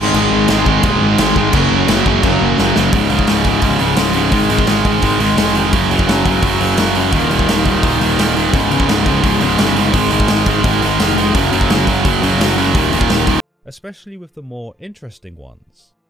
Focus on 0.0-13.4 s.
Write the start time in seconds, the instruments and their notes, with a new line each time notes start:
Already playing: overdriven electric guitar G#2 D#3, distorted electric guitar C4
0.00 overdriven electric guitar G#3, distorted electric guitar D#4 G#4
0.14 picked electric bass G#1, overdriven electric guitar G#2 D#3 G#3, crash
0.31 picked electric bass G#1
0.48 picked electric bass G#1, overdriven electric guitar G#2 D#3 G#3, distorted electric guitar C4 D#4 G#4, snare, crash
0.66 picked electric bass G#1, overdriven electric guitar G#2 D#3 G#3, kick
0.83 picked electric bass D#1, overdriven electric guitar G#2 D#3 G#3, kick, crash
1.01 picked electric bass G#1
1.18 picked electric bass G#1, overdriven electric guitar G#2 D#3 G#3, snare, crash
1.36 picked electric bass G#1, overdriven electric guitar G#2 D#3 G#3, kick
1.53 picked electric bass F#1, overdriven electric guitar F#2 C#3 F#3, distorted electric guitar A#3 C#4 F#4, kick, crash
1.70 picked electric bass F#1
1.88 picked electric bass F#1, overdriven electric guitar F#2 C#3 F#3, snare, crash
2.05 picked electric bass F#1, overdriven electric guitar F#2 C#3 F#3, distorted electric guitar A#3 C#4 F#4, kick
2.23 picked electric bass F#1, overdriven electric guitar F#2 C#3 F#3, kick, crash
2.41 picked electric bass F#1
2.58 picked electric bass F#1, overdriven electric guitar F#2 C#3 F#3, snare
2.76 picked electric bass F#1, overdriven electric guitar F#2 C#3 F#3, snare
2.93 picked electric bass C#1, overdriven electric guitar C#2 G#2 C#3, kick, open hi-hat
3.10 picked electric bass C#1, overdriven electric guitar C#2 G#2 C#3, open hi-hat
3.19 kick
3.27 picked electric bass C#1, overdriven electric guitar C#2 G#2 C#3, snare, open hi-hat
3.44 picked electric bass C#1, overdriven electric guitar C#2 G#2 C#3, kick, open hi-hat
3.62 picked electric bass C#1, overdriven electric guitar C#2 G#2 C#3, kick, open hi-hat
3.79 picked electric bass C#1, overdriven electric guitar C#2 G#2 C#3, open hi-hat
3.96 picked electric bass C#1, overdriven electric guitar C#2 G#2 C#3, snare, open hi-hat
4.13 overdriven electric guitar C#2 G#2 C#3, open hi-hat
4.32 picked electric bass G#1, overdriven electric guitar G#2 D#3 G#3, kick, open hi-hat
4.49 picked electric bass G#1, overdriven electric guitar G#2 D#3 G#3, open hi-hat
4.59 kick
4.66 picked electric bass G#1, overdriven electric guitar G#2 D#3 G#3, snare, open hi-hat
4.85 picked electric bass G#1, overdriven electric guitar G#2 D#3 G#3, kick, open hi-hat
5.02 picked electric bass G#1, overdriven electric guitar G#2 D#3 G#3, kick, open hi-hat
5.19 picked electric bass G#1, overdriven electric guitar G#2 D#3 G#3, open hi-hat
5.37 picked electric bass F1, overdriven electric guitar G#2 D#3 G#3, snare, open hi-hat
5.55 overdriven electric guitar G#2 D#3 G#3, open hi-hat
5.73 picked electric bass F#1, overdriven electric guitar F#2 C#3 F#3, kick, open hi-hat
5.90 picked electric bass F#1, overdriven electric guitar F#2 C#3 F#3, open hi-hat
5.99 kick
6.08 picked electric bass F#1, overdriven electric guitar F#2 C#3 F#3, snare, open hi-hat
6.25 picked electric bass F#1, overdriven electric guitar F#2 C#3 F#3, kick, open hi-hat
6.42 picked electric bass F#1, overdriven electric guitar F#2, kick, open hi-hat
6.46 overdriven electric guitar C#3 F#3
6.60 picked electric bass F#1, overdriven electric guitar F#2 C#3 F#3, open hi-hat
6.77 picked electric bass F#1, overdriven electric guitar F#2 C#3 F#3, snare, open hi-hat
6.95 overdriven electric guitar F#2 C#3 F#3, open hi-hat
7.12 picked electric bass D#1, overdriven electric guitar D#2 A#2 D#3, kick, open hi-hat
7.30 picked electric bass D#1, overdriven electric guitar D#2 A#2 D#3, open hi-hat
7.39 kick
7.48 picked electric bass D#1, overdriven electric guitar D#2 A#2 D#3, snare, open hi-hat
7.66 picked electric bass D#1, overdriven electric guitar D#2 A#2 D#3, kick, open hi-hat
7.83 picked electric bass D#1, overdriven electric guitar D#2 A#2 D#3, kick, open hi-hat
8.00 picked electric bass D#1, overdriven electric guitar D#2 A#2 D#3, open hi-hat
8.19 picked electric bass D#1, overdriven electric guitar D#2 A#2 D#3, snare, open hi-hat
8.36 overdriven electric guitar D#2 A#2 D#3, open hi-hat
8.53 picked electric bass C#1, overdriven electric guitar C#2 G#2 C#3, kick, open hi-hat
8.71 picked electric bass C#1, overdriven electric guitar C#2 G#2 C#3, open hi-hat
8.80 kick
8.89 picked electric bass C#1, overdriven electric guitar C#2 G#2 C#3, snare, open hi-hat
9.06 picked electric bass C#1, overdriven electric guitar C#2 G#2 C#3, kick, open hi-hat
9.24 picked electric bass C#1, overdriven electric guitar C#2 G#2 C#3, kick, open hi-hat
9.41 picked electric bass C#1, overdriven electric guitar C#2 G#2 C#3, open hi-hat
9.58 picked electric bass G1, overdriven electric guitar C#2 G#2 C#3, snare, open hi-hat
9.76 overdriven electric guitar C#2 G#2 C#3, open hi-hat
9.94 picked electric bass G#1, overdriven electric guitar G#2 D#3 G#3, kick, open hi-hat
10.11 picked electric bass G#1, overdriven electric guitar G#2 D#3 G#3, open hi-hat
10.20 kick
10.28 picked electric bass G#1, overdriven electric guitar G#2 D#3 G#3, snare, open hi-hat
10.46 picked electric bass G#1, overdriven electric guitar G#2 D#3 G#3, kick, open hi-hat
10.64 picked electric bass G#1, overdriven electric guitar G#2 D#3 G#3, kick, open hi-hat
10.82 picked electric bass G#1, overdriven electric guitar G#2 D#3 G#3, open hi-hat
10.99 picked electric bass F1, overdriven electric guitar G#2 D#3 G#3, snare, open hi-hat
11.16 overdriven electric guitar G#2 D#3 G#3, open hi-hat
11.35 picked electric bass F#1, overdriven electric guitar F#2 C#3 F#3, kick, open hi-hat
11.52 picked electric bass F#1, overdriven electric guitar F#2 C#3 F#3, open hi-hat
11.61 kick
11.70 picked electric bass F#1, overdriven electric guitar F#2 C#3 F#3, snare, open hi-hat
11.87 picked electric bass F#1, overdriven electric guitar F#2 C#3 F#3, kick, open hi-hat
12.05 picked electric bass F#1, overdriven electric guitar F#2 C#3 F#3, kick, open hi-hat
12.22 picked electric bass F#1, overdriven electric guitar F#2 C#3 F#3, open hi-hat
12.38 picked electric bass F#1, overdriven electric guitar F#2 C#3 F#3, snare, open hi-hat
12.57 overdriven electric guitar F#2 C#3 F#3, open hi-hat
12.75 picked electric bass D#1, overdriven electric guitar D#2 A#2 D#3, kick, open hi-hat
12.92 picked electric bass D#1, overdriven electric guitar D#2 A#2 D#3, open hi-hat
13.01 kick
13.10 picked electric bass D#1, overdriven electric guitar D#2 A#2 D#3, snare, open hi-hat
13.27 picked electric bass D#1, overdriven electric guitar D#2 A#2 D#3, kick, open hi-hat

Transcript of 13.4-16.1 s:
especially with the more interesting ones,